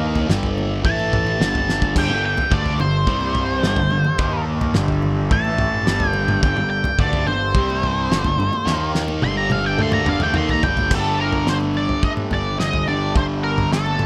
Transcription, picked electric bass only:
Already playing: D#2
0.29 G1
0.85 A1
1.40 G1
1.96 G1
2.10 G1
2.52 D2
2.80 G1
3.07 C2
3.64 G1
3.78 G1
3.92 G1
4.06 muted picked electric bass stroke
4.19 D#2
4.76 G1
5.31 A1
5.87 G1
6.43 G1
6.58 G1
6.99 D2
7.26 G1
7.55 C2
8.11 G1
8.25 G1
8.39 G1
8.53 muted picked electric bass stroke
8.67 D#2
9.23 G1
9.80 D2
10.08 G1
10.22 D2
10.37 D#2
10.64 G1
10.91 G1
12.32 G1
12.59 G1
12.88 G1
13.16 G1

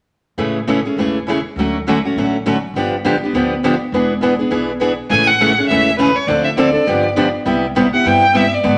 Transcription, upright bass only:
0.38 A1
0.96 E1
1.56 D2
2.16 A1
2.74 G1
3.33 D2
3.92 E1
4.51 B1
5.10 A1
5.69 E1
6.27 D2
6.87 G1
7.46 C2
8.06 G2
8.64 G#1

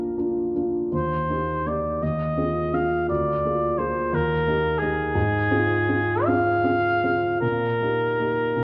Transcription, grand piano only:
Already playing: A#1 A#3 D4 F4
0.17 A#3 D4 F4
0.55 A#3 D4 F4
0.92 D#2
1.30 A#3 D#4 G4
1.66 A#3 D#4 G4
2.02 D#2
2.37 C4 F4 G#4
2.73 C4 F4 G#4
3.09 D2
3.45 A#3 F4 G#4
3.78 A#3 F4 G#4
4.13 D#2
4.48 A#3 D#4 G4
4.82 A#3 D#4 G4
5.15 G#2
5.51 C4 F4 G#4
5.89 C4 F4 G#4
6.28 C4 F4 G#4
6.64 C4 F4 G#4
7.04 C4 F4 G#4
7.42 A#2
7.82 A#3 D#4 G4
8.20 A#3 D#4 G4
8.56 A#2

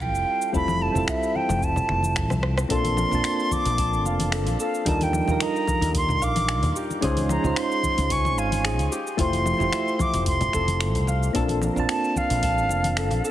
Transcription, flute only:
0.01 G5
0.55 B5
0.82 A5
1.09 E5
1.36 G5
1.64 A5
2.71 C6
3.52 D6
4.61 F5
4.88 A5
5.03 G5
5.43 A#5
5.97 C6
6.24 D6
7.31 A#5
7.58 C6
8.12 C#6
8.39 G#5
9.21 C6
10.01 D6
10.28 C6
11.90 A5
12.17 F5

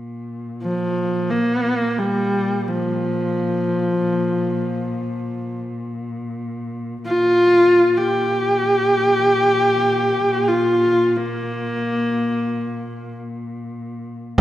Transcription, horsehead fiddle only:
0.62 F3
1.30 A#3
1.99 G3
2.67 F3
7.05 F4
7.97 G4
10.48 F4
11.16 A#3

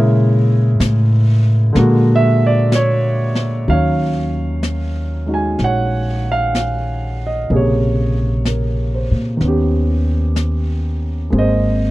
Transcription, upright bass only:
Already playing: A#2
0.80 A2
1.75 A#2
3.68 D#2
5.59 A#1
7.50 A#1
9.11 A#2
9.41 D#2
11.32 G#1

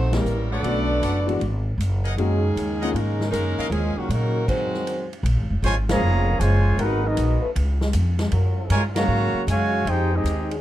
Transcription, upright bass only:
Already playing: A#1
0.24 A1
0.63 B1
1.01 F#1
1.40 G#1
1.78 F#1
2.16 F#2
2.55 D#2
2.94 G#2
3.32 F#2
3.58 muted upright bass stroke
3.70 D#2
3.96 muted upright bass stroke
4.09 A#2
5.23 A#1
5.37 G#1
5.50 F1
5.62 G#1
6.01 F1
6.40 F#1
6.77 G#1
7.17 A#1
7.56 C#2
7.94 F2
8.32 F#2
8.70 G2
9.08 G#2
9.34 muted upright bass stroke
9.47 F#2
9.85 F2
10.24 D#2

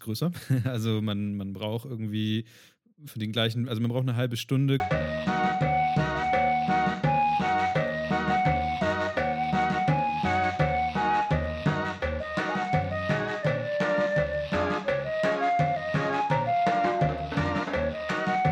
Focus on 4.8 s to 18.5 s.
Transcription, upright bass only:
4.91 D#2
5.62 D#2
5.97 C#2
6.15 D#2
6.32 D#2
7.03 D#2
7.39 F#2
7.75 D#2
8.46 D#2
8.81 F#2
9.16 D#2
9.88 D#2
10.24 F#2
10.59 D#2
11.30 D#2
11.66 F#2
12.02 D#2
12.74 F#2
13.10 A#1
13.45 A#1
14.17 D2
14.53 F2
14.88 C#2
15.59 F2
15.95 G#1
16.30 A#1
17.02 D2
17.38 F2
17.74 D#2
18.45 F#2

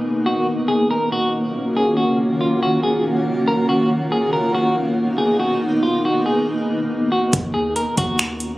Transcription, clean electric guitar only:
0.26 F#4
0.68 G#4
0.91 A#4
1.12 F#4
1.77 G#4
1.97 F#4
2.41 F4
2.63 F#4
2.83 G#4
3.48 A#4
3.69 F#4
4.12 G#4
4.33 A#4
4.55 F#4
5.18 G#4
5.40 F#4
5.83 F4
6.05 F#4
6.26 G#4
7.12 F#4
7.54 G#4
7.76 A#4
7.98 F#4

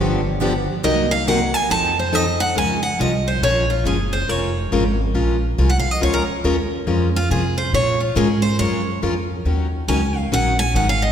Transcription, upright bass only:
Already playing: G1
0.84 C2
1.70 F2
2.55 C#2
2.99 C2
3.41 A#1
3.84 F#1
4.29 F1
4.72 G#1
5.14 A#1
5.58 C2
5.85 muted upright bass stroke
6.01 C#2
6.28 muted upright bass stroke
6.44 D#2
6.87 F2
7.30 C3
7.73 A#2
8.16 G#2
8.59 F#2
9.02 F2
9.45 D#2
9.88 C#2
10.32 A#1
10.74 G#1

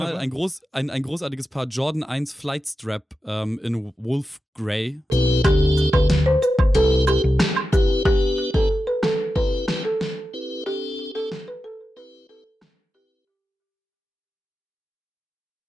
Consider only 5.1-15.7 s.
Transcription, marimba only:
5.45 G4
5.94 B4
6.26 C5
6.42 B4
6.75 A4
7.08 G4
7.73 G4
8.05 G4
8.55 A4
8.87 B4
9.03 A4
9.36 B4
9.85 A4
10.66 G4
11.15 A4
11.48 B4
11.64 A4
11.97 B4
12.29 A4
12.95 G4

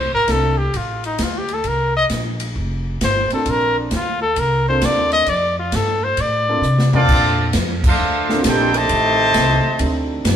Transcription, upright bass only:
Already playing: C2
0.13 A1
0.28 C2
0.74 A1
1.19 D2
1.64 C2
2.10 A#1
2.55 F1
3.01 G1
3.31 muted upright bass stroke
3.46 A#1
3.91 D2
4.37 C2
4.82 D#2
5.27 F2
5.72 G2
6.18 A2
6.62 C3
7.09 A#2
7.54 F2
7.98 D2
8.45 A#1
8.90 A1
9.35 C2
9.80 D2
10.24 F#2

